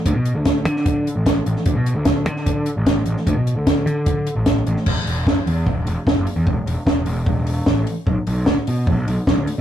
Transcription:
<<
  \new Staff \with { instrumentName = "Picked electric bass" } { \clef bass \time 4/4 \key d \major \tempo 4 = 150 d,16 b,8 d,8. d4~ d16 a,,8. a,,16 r16 | d,16 b,8 d,8. d4~ d16 a,,8. a,,16 r16 | d,16 b,8 d,8. d4~ d16 a,,8. a,,16 r16 | e,,16 r16 e,,8 fis,,16 r16 e,8 e,,8 e,,16 r16 e,,16 fis,,16 r16 e,16 |
e,,16 r16 e,,16 r16 e,,8 e,,8 e,,4 a,,8 r8 | b,,16 r16 b,,8 d,16 r16 b,8 b,,8 b,,16 r16 b,,16 d,16 r8 | }
  \new DrumStaff \with { instrumentName = "Drums" } \drummode { \time 4/4 <hh bd>8 hh8 <hh bd sn>8 hh16 sn16 <hh bd>8 hh8 <hh bd sn>8 hh16 sn16 | <hh bd>8 hh8 <hh bd sn>8 hh16 sn16 <hh bd>8 hh8 <hh bd sn>8 hh16 sn16 | <hh bd>8 hh8 <hh bd sn>8 hh8 <hh bd>8 hh8 <hh bd sn>8 hh16 sn16 | <cymc bd>8 hho8 <bd sn>8 hho8 bd8 hho8 <bd sn>8 hho8 |
bd8 hho8 <bd sn>8 hho8 bd8 hho8 <bd sn>8 hho8 | bd8 hho8 <bd sn>8 hho8 bd8 hho8 <bd sn>8 hho8 | }
>>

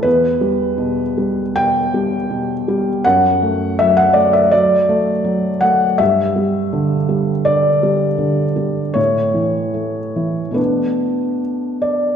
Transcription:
<<
  \new Staff \with { instrumentName = "Felt piano" } { \time 4/4 \key e \dorian \tempo 4 = 81 b'2 g''2 | fis''4 e''16 fis''16 d''16 e''16 d''4. fis''8 | e''2 d''2 | cis''2 b'4 r8 d''8 | }
  \new Staff \with { instrumentName = "Felt piano" } { \clef bass \time 4/4 \key e \dorian e,8 g8 b,8 g8 b,8 g8 b,8 g8 | fis,8 a8 fis8 a8 fis8 a8 fis8 a8 | g,8 g8 d8 g8 d8 g8 d8 g8 | a,8 e8 a8 e8 <b, a b d'>2 | }
>>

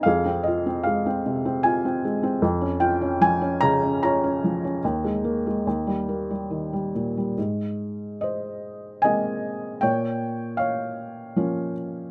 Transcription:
<<
  \new Staff \with { instrumentName = "Felt piano" } { \time 3/4 \key aes \major \tempo 4 = 75 << { f''8 ees''8 f''4 aes''8. r16 | r8 g''8 aes''8 bes''8 bes''4~ | bes''2~ bes''8 r8 | r4 ees''4 aes''4 |
g''4 f''4. r8 | } \\ { aes'4. r4. | r2 des''4~ | des''2~ des''8 r8 | r4 c''4 ees''4 |
des''4 des''4. r8 | } >> }
  \new Staff \with { instrumentName = "Felt piano" } { \time 3/4 \key aes \major f,16 c'16 f'16 c'16 aes16 c'16 c16 c'16 f'16 c'16 aes16 c'16 | f,16 des'16 f'16 des'16 f16 des'16 des16 des'16 f'16 des'16 f16 des'16 | ees,16 aes16 bes16 aes16 ees,16 g16 bes16 g16 ees16 g16 bes,16 g16 | aes,2 <aes bes c'>4 |
bes,2 <f bes des'>4 | }
>>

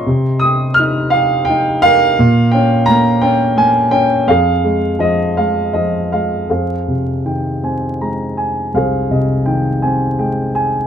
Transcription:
<<
  \new Staff \with { instrumentName = "Grand piano" } { \time 6/8 \key f \minor \tempo 4. = 56 << { c'''8 ees'''8 f'''8 f''8 g''8 f''8~ | f''8 g''8 bes''8 g''8 aes''8 g''8 | f''4 ees''8 f''8 ees''8 f''8 | f''4 g''8 aes''8 bes''8 aes''8 |
f''8 ees''8 g''8 aes''8 g''8 aes''8 | } \\ { ees''4 r4. bes'8~ | bes'4 r2 | aes'2~ aes'8 r8 | <aes' c''>4. r4. |
<aes' c''>4. r4. | } >> }
  \new Staff \with { instrumentName = "Grand piano" } { \clef bass \time 6/8 \key f \minor c8 g'8 ees'8 g'8 ees'8 g'8 | bes,8 des'8 bes8 des'8 bes8 des'8 | f,8 aes8 f8 aes8 f8 aes8 | f,8 c8 ees8 c'8 aes4 |
c,8 c8 ees8 c'8 aes4 | }
>>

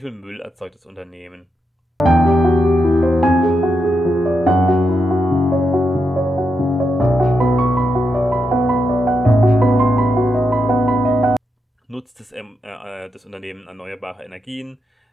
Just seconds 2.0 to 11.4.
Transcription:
<<
  \new Staff \with { instrumentName = "Grand piano" } { \time 6/8 \key b \minor \tempo 4. = 52 << { g''8 r4 aes''8 r4 | fis''8 r2 r8 | r8. cis'''16 r2 | r8. c'''16 r2 | } \\ { r16 g'16 fis'16 g'16 e16 c''16 r16 aes'16 fis'16 aes'16 f16 d''16 | r16 fis'16 e'16 fis'16 cis16 cis''16 fis'16 cis16 cis''16 fis'16 cis16 cis''16 | d''16 fis'16 b''8 b''16 fis'16 d''16 b''16 fis''16 b''16 d''16 fis''16 | dis''16 fis'16 b''8 b''16 fis'16 dis''16 b''16 fis''16 b''16 dis''16 fis''16 | } >> }
  \new Staff \with { instrumentName = "Grand piano" } { \clef bass \time 6/8 \key b \minor e,4. f,4. | fis,2. | b,,8 b4 r8 b4 | a,,8 b4 r8 b4 | }
>>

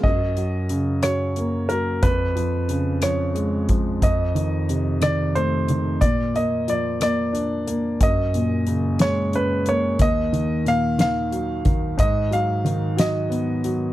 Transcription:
<<
  \new Staff \with { instrumentName = "Grand piano" } { \time 6/8 \key ges \major \tempo 4. = 60 ees''4. des''4 bes'8 | ces''4. des''4 r8 | ees''4. d''8 c''4 | d''8 ees''8 d''8 d''4. |
ees''4. des''8 ces''8 des''8 | ees''4 f''8 f''4. | ees''8 f''4 ees''4. | }
  \new Staff \with { instrumentName = "Grand piano" } { \clef bass \time 6/8 \key ges \major ges,8 ges8 des8 ges8 bes8 ges8 | f,8 f8 des8 f8 aes8 f8 | f,8 ees8 c8 ees8 a8 ees8 | bes,8 bes8 f8 bes8 d'8 bes8 |
ges,8 bes,8 des8 aes8 des'8 bes8 | ees,8 ees8 bes,8 ees8 ges8 ees8 | aes,8 ges8 ees8 ges8 ces'8 ges8 | }
  \new DrumStaff \with { instrumentName = "Drums" } \drummode { \time 6/8 <cymc bd>8 hh8 hh8 <hh ss>8 hh8 hh8 | <hh bd>8 hh8 hh8 <hh ss>8 hh8 <hh bd>8 | <hh bd>8 hh8 hh8 <hh ss>8 hh8 hh8 | <hh bd>8 hh8 hh8 <hh ss>8 hh8 hh8 |
<hh bd>8 hh8 hh8 <hh sn>8 hh8 hh8 | <hh bd>8 hh8 hh8 <hh sn>8 hh8 <hh bd>8 | <hh bd>8 hh8 hh8 <hh sn>8 hh8 hh8 | }
>>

